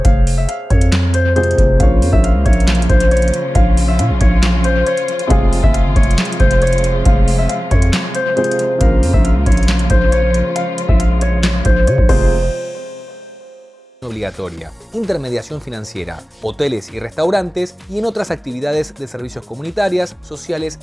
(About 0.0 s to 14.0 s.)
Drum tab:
CC |------------------------------------------------------------------------------------------------|------------------------------------------------------------------------------------------------|------------------------------------------------------------------------------------------------|------------------------------------------------------------------------------------------------|
HH |x-----------o-----------x-----------x-----x-----x-----------x-----------x---x---x---x-----------|x-----------o-----------x-----------x---x---x---x---x---x---x-----x-----x--x--x--x--x-----------|x-----------o-----------x-----------x-----------x-----------x-----------x-----x-----x-----x-----|x-----------o-----------x-----------x---x---x---x---x---x---x-----x-----x--x--x--x--x-----------|
CP |------------------------------------------------x-----------------------------------------------|------------------------------------------------x-----------------------------------------------|------------------------------------------------x-----------------------------------------------|------------------------------------------------x-----------------------------------------------|
SD |------------------------------------------------o-----------------------------------------------|------------------------------------------------o-----------------------------------------------|------------------------------------------------o-----------------------------------------------|------------------------------------------------o-----------------------------------------------|
BD |o-----------------------------------o-----------------------------------------------o-----------|o-----------------o-----------------o-----------------------o-----------------------------------|o-----------------------------------o-----------------------------------------------------------|o-----------------o-----------------o-----------------------o-----------------------------------|

CC |------------------------------------------------------------------------------------------------|------------------------------------------------------------------------------------------------|------------------------------------------------------------------------------------x-----------|------------------------------------------------------------------------------------------------|
HH |x-----------o-----------x-----------x-----x-----x-----------x-----------x---x---x---x-----------|x-----------o-----------x-----------x--x--x--x--x-----x-----x-----------x-----------x-----------|x-----------x-----------x-----------x-----------x-----------x-----------x-----------------------|------------------------------------------------------------------------------------------------|
CP |------------------------------------------------x-----------------------------------------------|------------------------------------------------x-----------------------------------------------|------------------------------------------------x-----------------------------------------------|------------------------------------------------------------------------------------------------|
SD |------------------------------------------------o-----------------------------------------------|------------------------------------------------o-----------------------------------------------|------------------------------------------------o-----------------------------------------------|------------------------------------------------------------------------------------------------|
BD |o-----------------------------------o-----------------------------------------------------------|o-----------------o-----------------o-----------------------o-----------------------------------|------------------o-----------------------------------------o-----------------o-----o-----------|------------------------------------------------------------------------------------------------|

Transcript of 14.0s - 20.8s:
obligatoria, intermediación financiera, hoteles y restaurantes y en otras actividades de servicios comunitarias, sociales